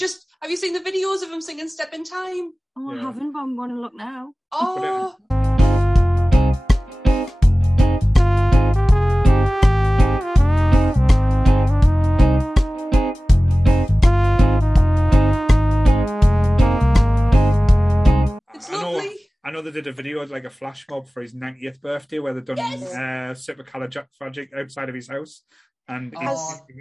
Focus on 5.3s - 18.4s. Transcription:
Already playing: fingered electric bass G#1, trombone C4
5.44 closed hi-hat
5.58 fingered electric bass G1, clean electric guitar C4 D#4 G#4, trombone F4, kick, open hi-hat
5.81 closed hi-hat
5.96 fingered electric bass F1, kick, closed hi-hat
6.17 closed hi-hat
6.32 fingered electric bass C2, clean electric guitar C4 D#4 G#4, kick, closed hi-hat
6.53 closed hi-hat
6.69 kick, cross-stick, closed hi-hat
6.92 closed hi-hat
7.05 clean electric guitar C4 D#4 G#4, kick, open hi-hat
7.28 cross-stick, closed hi-hat
7.42 fingered electric bass F1, kick, closed hi-hat
7.64 closed hi-hat
7.78 clean electric guitar C4 D#4 G#4, kick, closed hi-hat
8.01 fingered electric bass G#1, closed hi-hat
8.15 fingered electric bass G1, trombone F4, kick, cross-stick, closed hi-hat
8.37 closed hi-hat
8.52 fingered electric bass G#1, clean electric guitar C4 D#4 G#4, kick, closed hi-hat
8.73 trombone G4, closed hi-hat
8.89 fingered electric bass F1, trombone G#4, kick, closed hi-hat
9.10 closed hi-hat
9.25 fingered electric bass G1, clean electric guitar C4 D#4 G#4, trombone G4, kick, closed hi-hat
9.46 closed hi-hat
9.62 fingered electric bass G#1, kick, cross-stick, closed hi-hat
9.85 closed hi-hat
9.98 clean electric guitar C4 D#4 G#4, kick, closed hi-hat
10.21 trombone F4, closed hi-hat
10.36 fingered electric bass F1, trombone D#4, kick, closed hi-hat
10.57 closed hi-hat
10.72 clean electric guitar C4 D#4 G#4, kick, open hi-hat
10.94 fingered electric bass C2, trombone C4, closed hi-hat
11.09 fingered electric bass G#1, kick, cross-stick, closed hi-hat
11.31 closed hi-hat
11.45 fingered electric bass G1, clean electric guitar C4 D#4 G#4, kick, closed hi-hat
11.67 trombone D4, closed hi-hat
11.82 fingered electric bass F1, trombone D#4, kick, closed hi-hat
12.04 closed hi-hat
12.19 fingered electric bass C2, clean electric guitar C4 D#4 G#4, kick, closed hi-hat
12.40 closed hi-hat
12.56 kick, cross-stick, closed hi-hat
12.78 closed hi-hat
12.92 clean electric guitar C4 D#4 G#4, kick, closed hi-hat
13.15 closed hi-hat
13.29 fingered electric bass F1, kick, closed hi-hat
13.51 closed hi-hat
13.66 clean electric guitar C4 D#4 G#4, kick, open hi-hat
13.88 fingered electric bass G#1, closed hi-hat
14.02 fingered electric bass G1, trombone F4, kick, cross-stick, closed hi-hat
14.24 closed hi-hat
14.39 fingered electric bass G#1, clean electric guitar C4 D#4 G#4, kick, closed hi-hat
14.61 trombone D#4, closed hi-hat
14.76 fingered electric bass F1, kick, closed hi-hat
14.97 closed hi-hat
15.12 fingered electric bass G1, clean electric guitar C4 D#4 G#4, kick, closed hi-hat
15.33 closed hi-hat
15.49 fingered electric bass G#1, kick, cross-stick, closed hi-hat
15.71 closed hi-hat
15.85 trombone G#3, clean electric guitar C4 D#4 G#4, kick, closed hi-hat
16.07 closed hi-hat
16.22 fingered electric bass F1, kick, closed hi-hat
16.44 closed hi-hat
16.59 trombone A#3, clean electric guitar C4 D#4 G#4, kick, closed hi-hat
16.80 fingered electric bass C2, closed hi-hat
16.95 fingered electric bass G#1, kick, cross-stick, closed hi-hat
17.17 closed hi-hat
17.32 fingered electric bass G1, trombone G#3, clean electric guitar C4 D#4 G#4, kick, open hi-hat
17.54 closed hi-hat
17.69 fingered electric bass F1, kick, closed hi-hat
17.90 closed hi-hat
18.05 fingered electric bass C2, clean electric guitar C4 D#4 G#4, kick, closed hi-hat
18.26 closed hi-hat

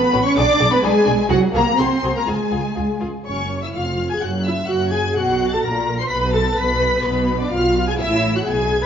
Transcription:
Already playing: cello section B3, viola section B4, violin section B5
0.13 double bass section A1, violin section C#4 F#4
0.24 cello section C#4, viola section C#5, violin section C#6
0.37 double bass section B1, cello section D4, violin section D4 G#4 D6, viola section D5
0.60 double bass section B1, violin section D4 G#4
0.71 cello section B3, viola section B4, violin section B5
0.83 double bass section B1, cello section G#3, violin section D4 G#4 G#5, viola section G#4
1.06 double bass section B1, violin section D4 G#4
1.29 double bass section C2, cello section F#3, violin section F#4 G#4 F#5, viola section F#4
1.53 double bass section C2, cello section A#3, violin section F#4 G#4 A#5, viola section A#4
1.78 double bass section C2, cello section C4, violin section F#4 G#4 C6, viola section C5
2.03 double bass section C2, violin section F#4 G#4
2.16 cello section A#3, viola section A#4, violin section A#5
2.27 double bass section C#2, cello section G#3, violin section F4 G#4 G#5, viola section G#4
2.51 double bass section C#2, violin section F4 G#4
2.76 double bass section C#2, violin section F4 G#4
3.00 double bass section C#2, violin section F4 G#4
3.25 double bass section F#1, cello section F#2, viola section C#4, violin section C#5 C#6
3.62 viola section E4, violin section E5 E6
3.73 double bass section F1, cello section F2, viola section F4, violin section F5 F6
4.09 viola section G#4, violin section G#5 G#6
4.20 double bass section F#1, cello section F#2, viola section F#4, violin section F#5 F#6
4.44 viola section E4, violin section E5 E6
4.68 double bass section F#1, cello section F#2, viola section F#4, violin section F#5 F#6
4.92 viola section G#4, violin section G#5 G#6
5.16 double bass section B1, cello section B2, viola section F#4, violin section F#5 F#6
5.52 viola section A4, violin section A5 A6
5.63 double bass section A#1, cello section A#2, viola section A#4, violin section A#5 A#6
5.99 viola section C5, violin section C6 C7
6.09 double bass section B1, cello section B2, viola section B4, violin section B5 B6
6.33 viola section A4, violin section A5 A6
6.57 double bass section B1, cello section B2, viola section B4, violin section B5 B6
7.04 double bass section B1, cello section B2, viola section B3, violin section B4 B5
7.40 viola section D4, violin section D5 D6
7.51 double bass section B1, cello section B2, viola section F4, violin section F5 F6
7.87 viola section G#4, violin section G#5 G#6
8.00 double bass section A1, cello section A2, viola section E4, violin section E5 E6
8.35 viola section F#4, violin section F#5 F#6
8.46 double bass section B1, cello section B2, viola section G#4, violin section G#5 G#6

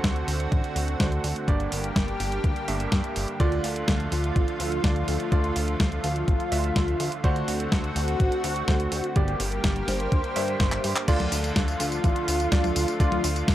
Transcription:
Already playing: electric grand piano D3 A3 D4 F#4 C5, analog synth pad D3 A3 C4 F#4
0.04 analog synth bass D2, kick, snare, closed hi-hat
0.16 closed hi-hat
0.28 analog synth bass D2, open hi-hat
0.40 closed hi-hat
0.52 analog synth bass A1, kick, closed hi-hat
0.64 closed hi-hat
0.76 analog synth bass D2, open hi-hat
0.88 closed hi-hat
1.00 analog synth bass D2, electric grand piano D3 A3 D4 F#4 C5, kick, snare, closed hi-hat
1.12 closed hi-hat
1.24 analog synth bass D2, open hi-hat
1.36 closed hi-hat
1.48 analog synth bass G1, electric grand piano G2 A#3 D4 G4 D5, analog synth pad G3 A#3 G4, kick, closed hi-hat
1.60 closed hi-hat
1.72 analog synth bass G1, open hi-hat
1.84 closed hi-hat
1.96 analog synth bass G1, kick, snare, closed hi-hat
2.08 closed hi-hat
2.20 analog synth bass G1, open hi-hat
2.32 closed hi-hat
2.44 analog synth bass D2, kick, closed hi-hat
2.56 closed hi-hat
2.68 analog synth bass G1, electric grand piano G2 A#3 D4 G4 E5, open hi-hat
2.80 closed hi-hat
2.92 analog synth bass G2, kick, snare, closed hi-hat
3.04 closed hi-hat
3.16 analog synth bass G1, open hi-hat
3.28 closed hi-hat
3.40 analog synth bass D2, electric grand piano D3 A3 D4 F4 D5, analog synth pad F3 A3 F4, analog synth lead F4, kick, closed hi-hat
3.52 closed hi-hat
3.64 analog synth bass D2, open hi-hat
3.76 closed hi-hat
3.88 analog synth bass D2, kick, snare, closed hi-hat
4.00 closed hi-hat
4.12 analog synth bass D2, analog synth lead F4, open hi-hat
4.24 closed hi-hat
4.36 analog synth bass A1, kick, closed hi-hat
4.48 closed hi-hat
4.60 analog synth bass D2, open hi-hat
4.72 closed hi-hat
4.84 analog synth bass D2, electric grand piano D3 A3 D4 F4 D5, kick, snare, closed hi-hat
4.96 closed hi-hat
5.08 analog synth bass D2, open hi-hat
5.20 closed hi-hat
5.32 analog synth bass D2, electric grand piano D3 A3 D4 F4 D5, analog synth lead F4, kick, closed hi-hat
5.44 closed hi-hat
5.56 analog synth bass D2, open hi-hat
5.68 closed hi-hat
5.80 analog synth bass D2, kick, snare, closed hi-hat
5.92 closed hi-hat
6.04 analog synth bass D2, analog synth lead F4, open hi-hat
6.16 closed hi-hat
6.28 analog synth bass A1, kick, closed hi-hat
6.40 closed hi-hat
6.52 analog synth bass D2, electric grand piano D3 A3 D4 F4 E5, open hi-hat
6.64 closed hi-hat
6.76 analog synth bass D2, kick, snare, closed hi-hat
6.88 closed hi-hat
7.00 analog synth bass D2, open hi-hat
7.12 closed hi-hat
7.24 analog synth bass D2, electric grand piano D3 A3 D4 F#4 C5, analog synth pad A3 C4 F#4, analog synth lead F#4, kick, closed hi-hat
7.36 closed hi-hat
7.48 analog synth bass D2, open hi-hat
7.60 closed hi-hat
7.72 analog synth bass D2, kick, snare, closed hi-hat
7.84 closed hi-hat
7.96 analog synth bass D2, analog synth lead F#4, open hi-hat
8.08 closed hi-hat
8.20 analog synth bass A1, kick, closed hi-hat
8.32 closed hi-hat
8.44 analog synth bass D2, open hi-hat
8.56 closed hi-hat
8.68 analog synth bass D2, electric grand piano D3 A3 D4 F#4 C5, kick, snare, closed hi-hat
8.80 closed hi-hat
8.92 analog synth bass D2, open hi-hat
9.04 closed hi-hat
9.16 analog synth bass G1, electric grand piano G2 A#3 D4 G4 D5, analog synth pad G3 A#3 G4, analog synth lead G4, kick, closed hi-hat
9.28 closed hi-hat
9.40 analog synth bass G1, open hi-hat
9.52 closed hi-hat
9.64 analog synth bass G1, kick, snare, closed hi-hat
9.76 closed hi-hat
9.88 analog synth bass G1, analog synth lead C5, snare, open hi-hat
10.00 closed hi-hat
10.12 analog synth bass D2, kick, closed hi-hat
10.24 closed hi-hat
10.36 electric grand piano G2 A#3 D4 G4 E5, analog synth bass G2, open hi-hat
10.48 closed hi-hat
10.60 analog synth bass G1, kick, snare, closed hi-hat
10.72 clap, closed hi-hat
10.84 analog synth bass G2, open hi-hat
10.96 clap
11.08 analog synth bass D2, electric grand piano D3 A3 D4 F4 D5, analog synth pad D3 F3 A3 F4, analog synth lead F4, kick, closed hi-hat, crash, tambourine
11.20 closed hi-hat, high tom
11.32 analog synth bass D2, open hi-hat, tambourine
11.44 closed hi-hat, tambourine
11.56 analog synth bass D2, kick, snare, closed hi-hat, tambourine
11.68 closed hi-hat, tambourine
11.80 analog synth bass D2, analog synth lead F4, open hi-hat, tambourine
11.92 closed hi-hat, tambourine
12.04 analog synth bass A1, kick, closed hi-hat, tambourine
12.16 closed hi-hat
12.28 analog synth bass D2, open hi-hat, tambourine
12.40 closed hi-hat, tambourine
12.52 analog synth bass D2, electric grand piano D3 A3 D4 F4 D5, kick, snare, closed hi-hat, tambourine
12.64 closed hi-hat, high tom, tambourine
12.76 analog synth bass D2, open hi-hat, tambourine
12.88 closed hi-hat, tambourine
13.00 analog synth bass D2, electric grand piano D3 A3 D4 F4 D5, analog synth lead F4, kick, closed hi-hat, tambourine
13.12 closed hi-hat, high tom
13.24 analog synth bass D2, open hi-hat, tambourine
13.36 closed hi-hat, tambourine
13.48 analog synth bass D2, kick, snare, closed hi-hat, tambourine

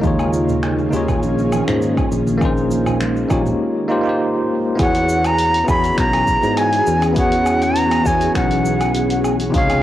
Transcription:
Already playing: ambient pad A#3
0.00 fretless electric bass D#2, ambient pad D#3 C#4 F4 G#4, tine electric piano A#3 D#4 F4, kick, muted conga, high conga, cabasa
0.05 tine electric piano G#4 C#5
0.19 cabasa, low woodblock
0.33 cabasa
0.49 muted conga, high conga, low conga, cabasa
0.63 finger snap, cabasa, low woodblock
0.79 muted conga, cabasa
0.89 fretless electric bass D#2, tine electric piano A#3 D#4 F4, high conga, cabasa
0.95 tine electric piano G#4 C#5
1.08 kick, low conga, cabasa, low woodblock
1.23 fretless electric bass A#1, muted conga, cabasa
1.39 cabasa
1.52 muted conga, high conga, cabasa, low woodblock
1.68 fretless electric bass G#2, finger snap, low conga, cabasa
1.82 cabasa
1.97 kick, muted conga, high conga, cabasa, low woodblock
2.12 fretless electric bass A#1, cabasa
2.27 muted conga, cabasa
2.37 ambient pad G#3, tine electric piano A#3 C#4 D#4, high conga, cabasa, low woodblock
2.42 ambient pad A#3, tine electric piano G#4 C5, kick
2.57 cabasa
2.71 muted conga, cabasa
2.86 high conga, low conga, cabasa, low woodblock
3.01 finger snap, muted conga, cabasa
3.16 cabasa
3.29 fretless electric bass A#1, tine electric piano A#3 D#4 F4 G4 C#5, kick, high conga, cabasa, low woodblock
3.46 muted conga, low conga, cabasa
3.88 tine electric piano A#3 D#4 F4 G4 C5
4.01 tine electric piano A#3 D#4 F4
4.07 tine electric piano G4 C5
4.75 fretless electric bass E2, ambient pad E3 B3 C#4 F#4 G#4, tine electric piano B3 E4 F#4, kick, open hi-hat, cabasa, low woodblock
4.81 tine electric piano G#4 C#5, flute F#5
4.95 open hi-hat, cabasa
5.09 cabasa
5.24 flute A#5, open hi-hat, cabasa, low woodblock
5.38 open hi-hat, cabasa
5.54 open hi-hat, cabasa
5.64 tine electric piano B3 E4 F#4, low woodblock
5.68 fretless electric bass E2, tine electric piano G#4 C#5, flute B5, kick, cabasa
5.84 open hi-hat, cabasa
5.98 fretless electric bass B1, flute A#5, finger snap, kick, open hi-hat, cabasa
6.13 open hi-hat, cabasa, low woodblock
6.27 kick, cabasa
6.43 fretless electric bass G#2, cabasa
6.57 flute G#5, open hi-hat, cabasa, low woodblock
6.73 open hi-hat, cabasa
6.87 fretless electric bass E2, cabasa
7.02 open hi-hat, cabasa, low woodblock
7.13 tine electric piano B3 E4 F#4, open hi-hat, cabasa
7.17 tine electric piano G#4 C#5, flute F#5, kick
7.32 open hi-hat, cabasa
7.46 cabasa, low woodblock
7.62 flute A#5, open hi-hat, cabasa
7.76 open hi-hat, cabasa
7.92 open hi-hat, cabasa, low woodblock
8.02 tine electric piano B3 E4 F#4
8.06 fretless electric bass E2, tine electric piano G#4 C#5, flute G#5, kick, cabasa
8.21 open hi-hat, cabasa
8.35 fretless electric bass B1, flute F#5, finger snap, kick, open hi-hat, cabasa, low woodblock
8.51 open hi-hat, cabasa
8.65 cabasa
8.81 open hi-hat, cabasa, low woodblock
8.95 open hi-hat, cabasa
9.10 open hi-hat, cabasa
9.24 cabasa, low woodblock
9.40 open hi-hat, cabasa
9.50 tine electric piano C3 D#4 F4, ambient pad C3 G#3 D#4, kick
9.54 fretless electric bass C#2, ambient pad F4, tine electric piano G#4 C#5, flute F5, open hi-hat, cabasa
9.70 open hi-hat, cabasa, low woodblock

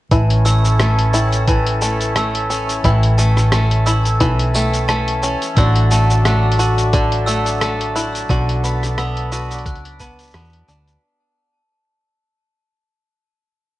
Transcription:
0.11 fingered electric bass A1, accordion E3, five-string banjo E3 E4, glockenspiel A5, kick, closed hi-hat, shaker
0.28 accordion C#4, closed hi-hat
0.45 five-string banjo A3, glockenspiel E6, shaker
0.65 shaker
0.71 accordion A4
0.80 five-string banjo A3, glockenspiel A5, cross-stick, closed hi-hat, shaker
0.99 closed hi-hat
1.14 five-string banjo E4, glockenspiel G5, shaker
1.32 closed hi-hat, shaker
1.45 five-string banjo E3, accordion E5, glockenspiel A5, kick, closed hi-hat, shaker
1.67 closed hi-hat
1.82 five-string banjo A3, glockenspiel A5, shaker
2.01 closed hi-hat, shaker
2.16 five-string banjo A3, glockenspiel E6, cross-stick, closed hi-hat, shaker
2.35 closed hi-hat
2.50 five-string banjo C#4, glockenspiel A5, shaker
2.69 closed hi-hat, shaker
2.84 fingered electric bass A1, five-string banjo E3 E4, glockenspiel G5, kick, closed hi-hat, shaker
3.03 closed hi-hat
3.18 five-string banjo A3, glockenspiel A5, shaker
3.37 cross-stick, shaker
3.52 five-string banjo A3, glockenspiel A5, cross-stick, closed hi-hat, shaker
3.71 closed hi-hat
3.86 five-string banjo E4, glockenspiel E6, shaker
4.05 closed hi-hat, shaker
4.20 fingered electric bass B1, five-string banjo E3, glockenspiel A5, kick, closed hi-hat, shaker
4.39 closed hi-hat
4.55 five-string banjo A3, glockenspiel G5, shaker
4.74 closed hi-hat, shaker
4.88 five-string banjo A3, glockenspiel A5, cross-stick, closed hi-hat, shaker
5.08 closed hi-hat
5.22 five-string banjo C#4, glockenspiel A5, shaker
5.42 closed hi-hat, shaker
5.56 fingered electric bass A1, five-string banjo D3 F#4, accordion F#3, glockenspiel E6, kick, closed hi-hat, shaker
5.76 closed hi-hat
5.91 five-string banjo A3, glockenspiel A5, shaker
6.10 accordion D4, shaker
6.25 five-string banjo A3, glockenspiel F#6, cross-stick, closed hi-hat, shaker
6.52 closed hi-hat
6.59 five-string banjo F#4, glockenspiel A5, shaker
6.78 closed hi-hat, shaker
6.93 five-string banjo D3, glockenspiel A5, kick, closed hi-hat, shaker
7.12 closed hi-hat
7.26 five-string banjo A3, glockenspiel E6, shaker
7.46 closed hi-hat, shaker
7.61 five-string banjo A3, glockenspiel A5, cross-stick, closed hi-hat, shaker
7.81 closed hi-hat
7.96 five-string banjo E4, glockenspiel F#6, shaker
8.15 closed hi-hat, shaker
8.29 fingered electric bass B1, five-string banjo D3 F#4, glockenspiel A5, kick, closed hi-hat, shaker
8.49 closed hi-hat
8.64 five-string banjo B3, glockenspiel A5, shaker
8.71 accordion B4
8.83 cross-stick, closed hi-hat, shaker
8.98 five-string banjo B3, glockenspiel E6, cross-stick, closed hi-hat, shaker
9.17 closed hi-hat
9.32 five-string banjo F#4, glockenspiel A5, shaker
9.51 accordion D5, closed hi-hat, shaker
9.59 closed hi-hat
9.66 fingered electric bass C#2, glockenspiel F#6, kick, closed hi-hat, shaker
9.75 closed hi-hat
9.85 closed hi-hat
10.00 five-string banjo B3, glockenspiel A5, kick, shaker
10.19 closed hi-hat, shaker
10.23 shaker
10.27 shaker
10.31 fingered electric bass E2, glockenspiel A5, cross-stick, closed hi-hat, shaker
10.34 five-string banjo B3, shaker
10.39 shaker
10.44 shaker
10.49 shaker
10.53 closed hi-hat
10.68 fingered electric bass D2, five-string banjo D4, glockenspiel A5, shaker
10.88 closed hi-hat, shaker

